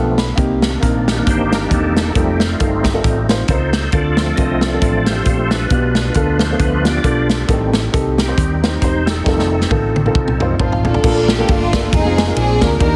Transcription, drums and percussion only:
0.18 snare loud
0.18 closed hi-hat medium
0.38 kick loud
0.38 closed hi-hat medium
0.62 snare loud
0.62 closed hi-hat medium
0.82 kick medium
0.82 closed hi-hat medium
1.08 snare medium
1.08 closed hi-hat medium
1.27 kick loud
1.27 closed hi-hat medium
1.52 snare loud
1.52 closed hi-hat medium
1.71 kick medium
1.71 closed hi-hat medium
1.97 snare loud
1.97 closed hi-hat medium
2.15 kick loud
2.15 closed hi-hat medium
2.40 snare loud
2.40 closed hi-hat medium
2.60 kick medium
2.60 closed hi-hat medium
2.84 kick medium
2.84 snare medium
2.84 closed hi-hat medium
3.04 kick loud
3.04 closed hi-hat medium
3.29 snare loud
3.29 closed hi-hat medium
3.48 kick medium
3.48 closed hi-hat medium
3.73 snare loud
3.73 closed hi-hat medium
3.92 kick loud
3.92 closed hi-hat medium
4.17 snare loud
4.17 closed hi-hat medium
4.37 kick medium
4.37 closed hi-hat medium
4.61 snare medium
4.61 closed hi-hat medium
4.82 kick loud
4.82 closed hi-hat medium
5.06 snare loud
5.06 closed hi-hat medium
5.25 kick medium
5.25 closed hi-hat medium
5.51 snare loud
5.51 closed hi-hat medium
5.70 kick loud
5.70 closed hi-hat medium
5.95 snare loud
5.95 closed hi-hat medium
6.14 kick medium
6.14 closed hi-hat medium
6.39 snare loud
6.39 closed hi-hat medium
6.60 kick loud
6.60 closed hi-hat medium
6.85 snare loud
6.85 closed hi-hat medium
7.04 kick medium
7.04 closed hi-hat medium
7.30 snare loud
7.30 closed hi-hat medium
7.49 kick loud
7.49 closed hi-hat medium
7.73 snare loud
7.73 closed hi-hat medium
7.94 kick medium
7.94 closed hi-hat medium
8.18 snare medium
8.18 closed hi-hat medium
8.38 kick loud
8.38 closed hi-hat medium
8.64 snare loud
8.64 closed hi-hat medium
8.82 kick medium
8.82 closed hi-hat medium
9.07 snare loud
9.07 closed hi-hat medium
9.26 kick loud
9.26 snare soft
9.39 snare soft
9.61 snare medium
9.70 kick medium
9.70 high tom medium
9.96 high tom medium
10.06 mid tom medium
10.15 kick loud
10.28 mid tom medium
10.40 mid tom medium
10.60 kick medium
10.60 mid tom medium
10.72 floor tom medium
10.85 floor tom loud
10.94 floor tom medium
11.04 kick loud
11.04 crash loud
11.28 snare loud
11.28 ride soft
11.48 kick loud
11.48 ride medium
11.73 kick loud
11.73 snare loud
11.73 ride medium
11.93 kick loud
11.93 ride medium
12.18 snare loud
12.18 ride medium
12.36 ride medium
12.61 kick medium
12.61 snare loud
12.61 ride medium
12.80 kick loud
12.80 ride medium

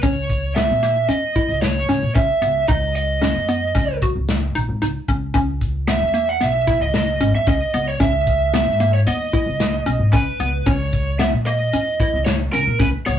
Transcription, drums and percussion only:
0.03 kick medium
0.03 closed hi-hat medium
0.30 kick medium
0.30 closed hi-hat medium
0.56 snare loud
0.56 closed hi-hat medium
0.83 snare soft
0.83 closed hi-hat medium
1.09 closed hi-hat medium
1.36 kick medium
1.36 closed hi-hat medium
1.62 snare medium
1.62 closed hi-hat medium
1.89 snare soft
1.89 closed hi-hat medium
2.15 kick loud
2.15 closed hi-hat medium
2.42 closed hi-hat medium
2.69 kick medium
2.69 closed hi-hat medium
2.96 closed hi-hat medium
3.22 snare medium
3.22 closed hi-hat medium
3.48 closed hi-hat medium
3.75 kick medium
3.75 snare soft
3.75 closed hi-hat medium
4.02 kick medium
4.02 closed hi-hat medium
4.29 snare medium
4.29 closed hi-hat medium
4.56 closed hi-hat medium
4.82 closed hi-hat medium
5.08 kick medium
5.08 closed hi-hat medium
5.35 kick medium
5.35 closed hi-hat medium
5.61 kick medium
5.61 closed hi-hat medium
5.88 snare medium
5.88 closed hi-hat medium
6.15 closed hi-hat medium
6.41 snare soft
6.41 closed hi-hat medium
6.67 kick medium
6.67 snare soft
6.67 closed hi-hat medium
6.94 snare loud
6.94 closed hi-hat medium
7.20 closed hi-hat medium
7.47 kick loud
7.47 closed hi-hat medium
7.74 closed hi-hat medium
8.00 kick medium
8.00 closed hi-hat medium
8.27 kick medium
8.27 closed hi-hat medium
8.54 snare loud
8.54 closed hi-hat medium
8.80 closed hi-hat medium
9.07 closed hi-hat medium
9.33 kick medium
9.33 closed hi-hat medium
9.60 snare loud
9.60 closed hi-hat medium
9.87 closed hi-hat medium
10.13 kick loud
10.13 closed hi-hat medium
10.40 closed hi-hat medium
10.66 kick medium
10.66 closed hi-hat medium
10.93 kick medium
10.93 closed hi-hat medium
11.19 snare medium
11.19 closed hi-hat medium
11.46 closed hi-hat medium
11.73 closed hi-hat medium
12.00 kick medium
12.00 closed hi-hat medium
12.26 snare loud
12.26 closed hi-hat medium
12.54 closed hi-hat medium
12.80 kick loud
12.80 snare soft
12.80 closed hi-hat medium
13.07 closed hi-hat medium

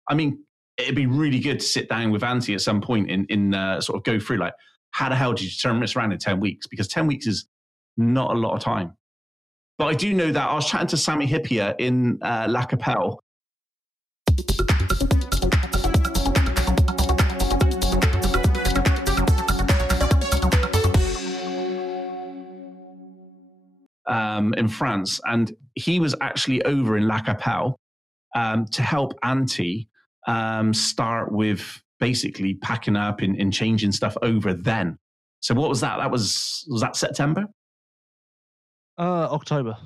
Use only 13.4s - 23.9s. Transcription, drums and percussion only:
14.27 kick loud
14.27 closed hi-hat medium
14.27 cabasa soft
14.38 closed hi-hat medium
14.38 cabasa soft
14.48 open hi-hat loud
14.48 cabasa medium
14.58 closed hi-hat medium
14.58 cabasa soft
14.58 high woodblock soft
14.69 kick loud
14.69 clap loud
14.69 closed hi-hat medium
14.69 cabasa medium
14.80 closed hi-hat medium
14.89 open hi-hat medium
14.89 cabasa medium
14.89 high woodblock medium
15.00 closed hi-hat medium
15.00 cabasa soft
15.11 kick loud
15.11 closed hi-hat medium
15.11 cabasa soft
15.21 closed hi-hat medium
15.32 open hi-hat loud
15.32 cabasa medium
15.32 high woodblock soft
15.37 closed hi-hat medium
15.41 closed hi-hat medium
15.41 cabasa soft
15.52 kick loud
15.52 clap loud
15.52 closed hi-hat medium
15.52 cabasa medium
15.63 closed hi-hat medium
15.73 open hi-hat medium
15.73 cabasa medium
15.73 high woodblock soft
15.84 closed hi-hat medium
15.84 cabasa soft
15.94 kick loud
15.94 closed hi-hat medium
15.94 cabasa medium
16.05 closed hi-hat medium
16.05 cabasa soft
16.05 high woodblock medium
16.15 open hi-hat loud
16.15 cabasa medium
16.26 closed hi-hat medium
16.26 cabasa soft
16.36 kick loud
16.36 clap loud
16.36 closed hi-hat medium
16.36 cabasa medium
16.46 closed hi-hat medium
16.46 high woodblock soft
16.57 clap medium
16.57 open hi-hat medium
16.57 cabasa medium
16.67 closed hi-hat medium
16.67 cabasa soft
16.78 kick loud
16.78 closed hi-hat medium
16.78 cabasa medium
16.88 closed hi-hat medium
16.88 high woodblock soft
16.98 open hi-hat loud
16.98 cabasa medium
17.04 closed hi-hat medium
17.09 closed hi-hat medium
17.09 cabasa soft
17.19 kick loud
17.19 clap loud
17.19 closed hi-hat medium
17.19 cabasa medium
17.19 high woodblock medium
17.30 closed hi-hat medium
17.40 open hi-hat loud
17.40 cabasa medium
17.51 closed hi-hat medium
17.51 cabasa soft
17.60 kick loud
17.60 closed hi-hat medium
17.60 cabasa medium
17.60 high woodblock soft
17.71 closed hi-hat soft
17.71 cabasa soft
17.82 open hi-hat loud
17.82 cabasa loud
17.92 closed hi-hat medium
17.92 cabasa soft
18.02 kick loud
18.02 clap loud
18.02 closed hi-hat medium
18.02 cabasa medium
18.02 high woodblock soft
18.13 closed hi-hat soft
18.23 open hi-hat loud
18.23 cabasa medium
18.34 closed hi-hat soft
18.34 cabasa soft
18.34 high woodblock medium
18.44 kick loud
18.44 closed hi-hat medium
18.44 cabasa medium
18.55 closed hi-hat medium
18.65 open hi-hat loud
18.65 cabasa loud
18.70 closed hi-hat medium
18.75 closed hi-hat soft
18.75 cabasa soft
18.75 high woodblock soft
18.86 kick loud
18.86 clap loud
18.86 closed hi-hat medium
18.86 cabasa medium
18.96 closed hi-hat medium
19.06 open hi-hat loud
19.06 cabasa loud
19.17 closed hi-hat medium
19.17 cabasa soft
19.17 high woodblock soft
19.28 kick loud
19.28 closed hi-hat medium
19.28 cabasa medium
19.38 closed hi-hat soft
19.38 cabasa soft
19.48 open hi-hat loud
19.48 cabasa medium
19.48 high woodblock medium
19.59 closed hi-hat medium
19.59 cabasa soft
19.69 kick loud
19.69 clap loud
19.69 closed hi-hat medium
19.69 cabasa medium
19.80 closed hi-hat medium
19.80 cabasa soft
19.90 clap medium
19.90 open hi-hat loud
19.90 cabasa medium
19.90 high woodblock soft
20.01 closed hi-hat medium
20.01 cabasa soft
20.11 kick loud
20.11 closed hi-hat medium
20.11 cabasa medium
20.21 closed hi-hat soft
20.32 open hi-hat loud
20.32 cabasa medium
20.32 high woodblock soft
20.37 closed hi-hat medium
20.42 closed hi-hat soft
20.42 cabasa soft
20.52 kick loud
20.52 clap loud
20.52 closed hi-hat medium
20.52 cabasa medium
20.63 closed hi-hat medium
20.63 high woodblock medium
20.73 open hi-hat loud
20.73 cabasa medium
20.83 closed hi-hat medium
20.83 cabasa soft
20.94 kick loud
20.94 crash medium

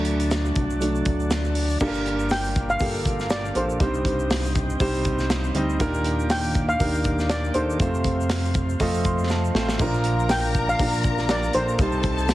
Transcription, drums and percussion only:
0.05 closed hi-hat medium
0.05 shaker soft
0.20 closed hi-hat soft
0.20 shaker medium
0.31 snare loud
0.31 closed hi-hat medium
0.31 shaker medium
0.45 shaker soft
0.56 kick loud
0.56 closed hi-hat medium
0.70 shaker soft
0.81 closed hi-hat medium
0.81 shaker medium
0.95 shaker medium
1.05 kick medium
1.05 closed hi-hat medium
1.20 shaker soft
1.30 snare loud
1.30 closed hi-hat loud
1.30 shaker medium
1.44 shaker soft
1.55 open hi-hat medium
1.55 shaker soft
1.70 shaker medium
1.80 kick loud
1.80 crash medium
1.80 shaker medium
1.94 shaker medium
2.06 hi-hat pedal medium
2.06 open hi-hat medium
2.19 shaker medium
2.29 snare loud
2.29 hi-hat pedal medium
2.29 open hi-hat loud
2.29 shaker medium
2.45 shaker soft
2.55 kick loud
2.55 hi-hat pedal medium
2.55 open hi-hat medium
2.55 shaker medium
2.70 shaker soft
2.79 kick loud
2.79 hi-hat pedal medium
2.79 open hi-hat medium
2.79 shaker medium
2.94 shaker medium
3.05 kick medium
3.05 hi-hat pedal medium
3.05 open hi-hat medium
3.05 shaker medium
3.19 snare soft
3.19 shaker soft
3.30 snare loud
3.30 hi-hat pedal medium
3.30 open hi-hat loud
3.30 shaker medium
3.45 shaker medium
3.55 hi-hat pedal medium
3.55 open hi-hat medium
3.70 shaker medium
3.80 kick loud
3.80 hi-hat pedal medium
3.80 open hi-hat medium
3.80 shaker medium
3.94 shaker medium
4.05 kick medium
4.05 hi-hat pedal medium
4.05 open hi-hat medium
4.19 shaker medium
4.30 snare loud
4.30 hi-hat pedal medium
4.30 open hi-hat loud
4.30 shaker medium
4.45 shaker soft
4.55 kick loud
4.55 hi-hat pedal medium
4.55 open hi-hat medium
4.55 shaker medium
4.70 shaker soft
4.80 kick loud
4.80 hi-hat pedal medium
4.80 open hi-hat medium
4.80 shaker medium
4.95 shaker medium
5.05 kick loud
5.05 hi-hat pedal medium
5.05 open hi-hat medium
5.05 shaker medium
5.19 snare soft
5.19 shaker soft
5.30 snare loud
5.30 hi-hat pedal medium
5.30 open hi-hat loud
5.30 shaker medium
5.44 shaker medium
5.55 hi-hat pedal medium
5.55 open hi-hat medium
5.70 shaker medium
5.80 kick loud
5.80 hi-hat pedal medium
5.80 open hi-hat medium
5.80 shaker medium
5.94 shaker medium
6.04 hi-hat pedal medium
6.04 open hi-hat medium
6.20 shaker medium
6.30 snare loud
6.30 hi-hat pedal medium
6.30 open hi-hat loud
6.30 shaker medium
6.44 shaker medium
6.54 kick loud
6.54 hi-hat pedal medium
6.54 open hi-hat medium
6.54 shaker medium
6.69 shaker soft
6.80 kick loud
6.80 hi-hat pedal medium
6.80 open hi-hat medium
6.80 shaker medium
6.95 shaker medium
7.04 kick medium
7.04 hi-hat pedal medium
7.04 open hi-hat medium
7.04 shaker medium
7.19 snare soft
7.19 shaker soft
7.29 snare loud
7.29 hi-hat pedal medium
7.29 open hi-hat loud
7.29 shaker medium
7.44 shaker medium
7.54 hi-hat pedal medium
7.54 open hi-hat medium
7.70 shaker medium
7.80 kick loud
7.80 hi-hat pedal medium
7.80 open hi-hat medium
7.80 shaker medium
7.94 shaker medium
8.04 kick medium
8.04 hi-hat pedal medium
8.04 open hi-hat medium
8.21 shaker medium
8.29 snare loud
8.29 hi-hat pedal medium
8.29 open hi-hat loud
8.29 shaker medium
8.45 shaker medium
8.54 kick loud
8.54 hi-hat pedal medium
8.54 open hi-hat medium
8.54 shaker medium
8.69 shaker soft
8.80 kick loud
8.80 hi-hat pedal medium
8.80 open hi-hat loud
8.80 shaker medium
8.94 shaker medium
9.05 kick medium
9.05 hi-hat pedal medium
9.05 open hi-hat medium
9.05 shaker medium
9.18 shaker soft
9.29 snare medium
9.29 shaker medium
9.45 shaker medium
9.55 snare medium
9.69 snare medium
9.69 shaker medium
9.79 kick loud
9.79 splash medium
9.79 shaker medium
9.94 shaker medium
10.04 hi-hat pedal medium
10.04 open hi-hat medium
10.20 shaker medium
10.29 snare loud
10.29 hi-hat pedal medium
10.29 open hi-hat loud
10.29 shaker medium
10.44 shaker medium
10.55 kick loud
10.55 hi-hat pedal medium
10.55 open hi-hat medium
10.55 shaker medium
10.69 shaker medium
10.79 kick loud
10.79 hi-hat pedal medium
10.79 open hi-hat medium
10.79 shaker medium
10.93 shaker medium
11.03 kick medium
11.03 hi-hat pedal medium
11.03 open hi-hat medium
11.03 shaker medium
11.18 snare soft
11.18 shaker soft
11.29 snare loud
11.29 hi-hat pedal medium
11.29 open hi-hat medium
11.29 shaker medium
11.43 shaker soft
11.53 hi-hat pedal medium
11.53 open hi-hat medium
11.68 shaker medium
11.79 kick loud
11.79 hi-hat pedal medium
11.79 open hi-hat medium
11.79 shaker medium
11.92 shaker medium
12.03 kick medium
12.03 hi-hat pedal medium
12.03 open hi-hat medium
12.18 shaker medium
12.28 snare loud
12.28 hi-hat pedal medium
12.28 open hi-hat loud
12.28 shaker medium

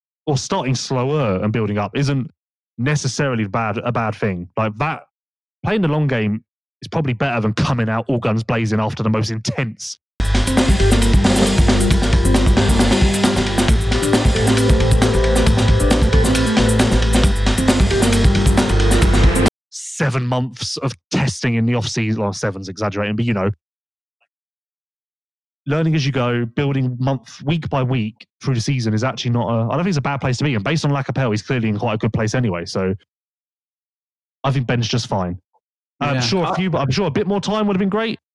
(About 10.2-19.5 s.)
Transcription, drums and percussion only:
10.25 shaker soft
10.34 snare soft
10.34 ride medium
10.47 ride soft
10.47 shaker medium
10.57 snare loud
10.57 open hi-hat medium
10.57 shaker medium
10.68 kick loud
10.68 shaker soft
10.80 ride medium
10.91 snare medium
10.91 shaker medium
11.02 ride medium
11.02 shaker medium
11.13 kick medium
11.13 shaker soft
11.24 snare medium
11.24 open hi-hat medium
11.30 snare medium
11.30 open hi-hat medium
11.36 snare medium
11.36 open hi-hat medium
11.36 shaker medium
11.41 snare medium
11.41 open hi-hat medium
11.46 ride medium
11.46 shaker medium
11.58 kick medium
11.58 shaker soft
11.68 snare loud
11.68 ride medium
11.80 ride soft
11.80 shaker medium
11.91 kick loud
11.91 ride medium
11.91 shaker medium
12.02 snare medium
12.02 shaker soft
12.13 kick loud
12.13 ride medium
12.25 shaker medium
12.34 snare loud
12.34 ride medium
12.34 shaker medium
12.46 kick loud
12.46 shaker soft
12.57 snare loud
12.57 open hi-hat medium
12.68 kick medium
12.68 shaker medium
12.79 snare loud
12.79 open hi-hat medium
12.79 shaker medium
12.91 snare loud
12.91 open hi-hat medium
12.91 shaker soft
13.01 kick medium
13.14 ride medium
13.14 shaker medium
13.23 snare loud
13.23 ride medium
13.23 shaker medium
13.36 snare medium
13.36 shaker soft
13.46 ride medium
13.58 snare medium
13.58 shaker medium
13.68 kick loud
13.68 ride medium
13.68 shaker soft
13.81 shaker soft
13.91 snare soft
13.91 ride medium
14.03 ride soft
14.03 shaker medium
14.13 snare loud
14.13 open hi-hat medium
14.13 shaker soft
14.25 kick loud
14.25 shaker soft
14.36 ride medium
14.47 snare medium
14.47 shaker medium
14.57 ride medium
14.57 shaker soft
14.69 kick loud
14.69 shaker soft
14.80 ride medium
14.91 kick medium
14.91 shaker medium
15.02 snare loud
15.02 ride medium
15.02 shaker soft
15.13 ride soft
15.13 shaker soft
15.24 ride medium
15.36 snare soft
15.36 shaker medium
15.46 kick loud
15.46 ride medium
15.46 shaker medium
15.57 snare medium
15.57 shaker soft
15.68 kick medium
15.68 ride medium
15.80 shaker medium
15.91 snare loud
15.91 ride medium
15.91 shaker soft
16.02 kick medium
16.02 shaker soft
16.13 kick loud
16.13 ride medium
16.25 snare soft
16.25 shaker medium
16.35 ride medium
16.35 shaker soft
16.47 shaker soft
16.57 snare medium
16.57 ride medium
16.69 shaker medium
16.79 snare loud
16.79 ride medium
16.79 shaker medium
16.91 snare medium
16.91 shaker soft
17.02 ride medium
17.13 snare medium
17.13 shaker medium
17.24 kick loud
17.24 ride medium
17.24 shaker medium
17.36 shaker soft
17.46 snare soft
17.46 ride medium
17.58 ride soft
17.58 shaker medium
17.68 snare loud
17.68 open hi-hat medium
17.68 shaker medium
17.80 kick loud
17.80 shaker soft
17.90 ride medium
18.02 snare medium
18.02 shaker medium
18.12 ride loud
18.12 shaker medium
18.24 kick medium
18.24 shaker soft
18.35 ride medium
18.46 kick loud
18.46 shaker medium
18.57 snare loud
18.57 ride medium
18.57 shaker medium
18.69 ride soft
18.69 shaker soft
18.80 ride medium
18.91 snare soft
18.91 shaker medium
19.02 kick loud
19.02 ride medium
19.02 shaker medium
19.13 snare medium
19.13 shaker soft
19.23 kick loud
19.23 ride medium
19.35 shaker medium

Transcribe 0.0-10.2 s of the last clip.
or starting slower and building up, isn't necessarily bad a bad thing. Like that, playing the long game is probably better than coming out all guns blazing after the most intense